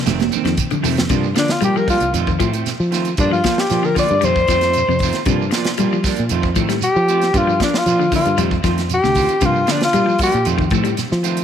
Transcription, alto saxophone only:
1.38 D4
1.52 F4
1.64 G4
1.78 A#4
1.90 F4
3.20 D4
3.33 F4
3.60 G4
3.85 A#4
3.99 D5
4.25 C5
6.84 G4
7.37 F4
7.63 D4
7.78 F4
8.16 F4
8.94 G4
9.45 F4
9.72 D4
9.85 F4
10.23 G4

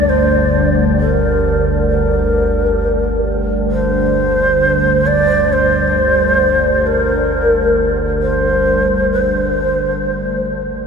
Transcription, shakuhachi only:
Already playing: D5
0.09 C5
0.99 A#4
1.88 A#4
3.70 C5
5.06 D5
5.52 C5
6.86 A#4
8.21 C5
9.12 C5

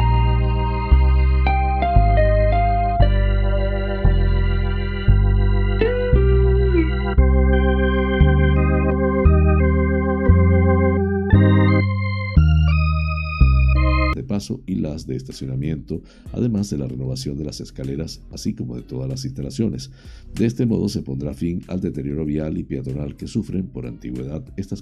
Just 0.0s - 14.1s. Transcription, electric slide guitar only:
Already playing: A#5
1.47 G5
1.82 F5
2.17 D#5
2.52 F5
3.02 D5
5.81 B4
6.16 G4

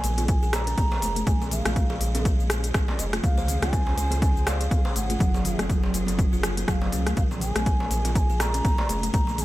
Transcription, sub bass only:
0.04 A#1
0.43 A#1
0.78 A#1
1.02 F1
1.27 A#1
1.66 A#1
2.01 A#1
2.39 A#1
2.74 A#1
2.99 F1
3.24 C#2
3.62 C#2
3.97 C#2
4.36 C#2
4.71 C#2
4.96 G#1
5.20 F#1
5.59 F#1
5.94 F#1
6.33 F#1
6.68 F#1
6.92 C#2
7.17 A#1
7.56 A#1
7.91 A#1
8.30 A#1
8.65 A#1
8.89 F1
9.14 A#1

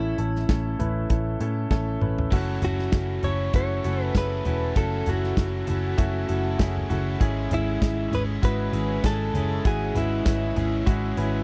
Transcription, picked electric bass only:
Already playing: A1
0.18 A1
0.49 A1
0.80 A1
1.10 A1
1.41 A2
1.71 A1
2.02 A1
2.32 F#1
2.62 F#1
2.93 F#1
3.23 F#1
3.54 F#1
3.85 F#1
4.15 F#1
4.46 E1
4.76 F#1
5.07 F#1
5.37 F#1
5.68 F#1
5.99 F#1
6.30 F#1
6.60 F#1
6.91 F#1
7.21 G#1
7.51 G#1
7.82 G#1
8.12 G#1
8.43 G#1
8.73 G#1
9.04 G#1
9.34 F#1
9.65 G#1
9.95 G#1
10.26 G#1
10.56 G#1
10.87 G#1
11.17 G#1

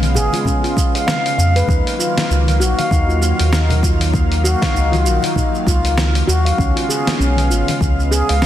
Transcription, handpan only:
0.15 G#4
0.33 F4
0.46 C#4
0.64 F4
0.95 F5
1.07 F5
1.38 F5
1.56 B4
1.68 D#4
1.99 F4
2.60 F#4
2.78 F5
2.91 D#4
3.09 F4
3.21 F#4
3.53 D#4
3.83 F4
4.44 F#4
4.62 F5
4.74 D#4
4.92 F4
5.05 F#4
5.36 D#4
5.67 F4
6.28 F#4
6.45 F5
6.58 C#4
6.76 F4
6.89 G#4
7.19 C#4
7.50 F4
8.11 G#4
8.29 F5
8.42 C#4

